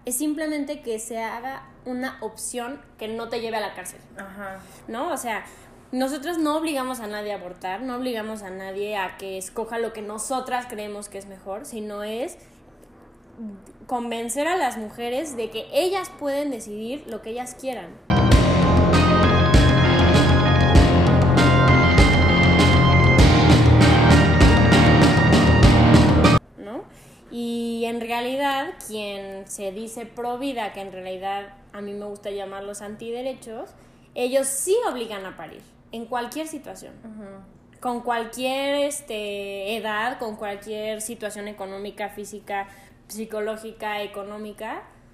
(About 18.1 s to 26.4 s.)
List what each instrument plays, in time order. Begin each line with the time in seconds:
Already playing: picked electric bass C2, distorted electric guitar D#2 A#2, clean electric guitar D#3 G3 A#3 D#4 C5, harmonium G3 D#4 A#4
18.12 lead electric guitar G5
18.17 lead electric guitar G5, floor tom
18.31 picked electric bass F1, distorted electric guitar F2 C3 F3, clean electric guitar F2 C5, harmonium G#3 F4 D#5, kick, snare, floor tom, crash
18.63 distorted electric guitar F2 C3, clean electric guitar G#3, floor tom, mid tom
18.77 floor tom
18.93 distorted electric guitar F2 C3 F3, clean electric guitar D#4, lead electric guitar D#5, snare
19.23 distorted electric guitar F2 C3, clean electric guitar G#3 C5, lead electric guitar G#5, floor tom
19.30 lead electric guitar G#5
19.40 lead electric guitar G#5
19.46 lead electric guitar G#5
19.54 picked electric bass F1, distorted electric guitar F2 C3, clean electric guitar C4, lead electric guitar G#5, kick, snare, floor tom
19.62 lead electric guitar G#5
19.69 lead electric guitar G#5, floor tom
19.78 lead electric guitar G#5
19.84 distorted electric guitar F2 C3 F3, clean electric guitar F3 F5, lead electric guitar G#5
19.94 lead electric guitar G#5
19.99 lead electric guitar G#5, floor tom
20.09 lead electric guitar G#5
20.14 picked electric bass F1, distorted electric guitar F2 C3, clean electric guitar G#3, lead electric guitar G#5, snare, mid tom
20.25 lead electric guitar G#5
20.29 lead electric guitar G#5, floor tom
20.41 lead electric guitar G#5
20.45 distorted electric guitar F2 C3, clean electric guitar F3 D#5, lead electric guitar G#5
20.56 lead electric guitar G#5
20.61 lead electric guitar G#5, floor tom
20.75 picked electric bass F1, distorted electric guitar F2 C3 F3, clean electric guitar F2, harmonium F5, kick, snare, floor tom
21.06 distorted electric guitar F2 C3, clean electric guitar G#3, floor tom, mid tom
21.22 floor tom
21.37 distorted electric guitar F2 C3, clean electric guitar D#4 C5, lead electric guitar F5, snare
21.68 distorted electric guitar F2 C3 F3, clean electric guitar G#3, lead electric guitar C6, floor tom
21.75 lead electric guitar C6
21.84 lead electric guitar C6
21.91 lead electric guitar C6
21.98 picked electric bass F1, distorted electric guitar F2 C3, clean electric guitar C4 G#4, lead electric guitar C6, kick, snare, floor tom, mid tom
22.07 lead electric guitar C6
22.13 lead electric guitar C6, floor tom, mid tom
22.23 lead electric guitar C6
22.28 distorted electric guitar F2 C3 F3, clean electric guitar F3, lead electric guitar C6
22.38 lead electric guitar C6
22.43 lead electric guitar C6, floor tom
22.53 lead electric guitar C6
22.58 picked electric bass F1, distorted electric guitar F2 C3, clean electric guitar G#3 C5, lead electric guitar C6, snare
22.69 lead electric guitar C6, floor tom
22.77 lead electric guitar C6
22.85 lead electric guitar C6
22.89 distorted electric guitar F2 C3, clean electric guitar F3, lead electric guitar C6
23.00 lead electric guitar C6, floor tom
23.07 lead electric guitar C6
23.18 picked electric bass D#1, clean electric guitar D#2 A#4, distorted electric guitar D#2 A#2, harmonium A#4, kick, snare, floor tom, crash
23.22 distorted electric guitar D#3, harmonium G3 D#4
23.50 distorted electric guitar D#2 A#2, clean electric guitar G3, snare, floor tom, mid tom
23.66 floor tom
23.81 distorted electric guitar D#2 A#2 D#3, clean electric guitar D#4, lead electric guitar G5, snare
24.10 distorted electric guitar D#2 A#2, clean electric guitar G3 A#4, lead electric guitar A#5, snare, floor tom
24.19 lead electric guitar A#5
24.26 lead electric guitar A#5
24.34 lead electric guitar A#5
24.41 picked electric bass D#1, distorted electric guitar D#2 A#2, clean electric guitar A#3, lead electric guitar A#5, kick, snare, floor tom
24.49 lead electric guitar A#5
24.57 lead electric guitar A#5, floor tom
24.65 lead electric guitar A#5
24.72 distorted electric guitar D#2 A#2 D#3, clean electric guitar D#3 F5, lead electric guitar A#5, snare
24.80 lead electric guitar A#5
24.86 lead electric guitar A#5, floor tom
24.96 lead electric guitar A#5
25.02 picked electric bass D#1, distorted electric guitar D#2 A#2, clean electric guitar G3, lead electric guitar A#5, snare, mid tom
25.12 lead electric guitar A#5
25.17 lead electric guitar A#5, floor tom
25.28 lead electric guitar A#5
25.33 distorted electric guitar D#2 A#2, clean electric guitar D#3 D#5, lead electric guitar A#5, snare
25.43 lead electric guitar A#5
25.47 lead electric guitar A#5, floor tom
25.63 picked electric bass D#1, distorted electric guitar D#2 A#2 D#3, clean electric guitar D#2, harmonium D#4, kick, snare, floor tom
25.94 distorted electric guitar D#2 A#2, clean electric guitar G3, snare, floor tom, mid tom
26.09 floor tom
26.24 distorted electric guitar D#2 A#2, clean electric guitar D#4 D6, lead electric guitar D#5, snare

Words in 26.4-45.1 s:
¿no? Y en realidad, quien se dice pro vida, que en realidad a mí me gusta llamarlos antiderechos, ellos sí obligan a parir, en cualquier situación con cualquier este, edad, con cualquier situación económica, física, psicológica, económica,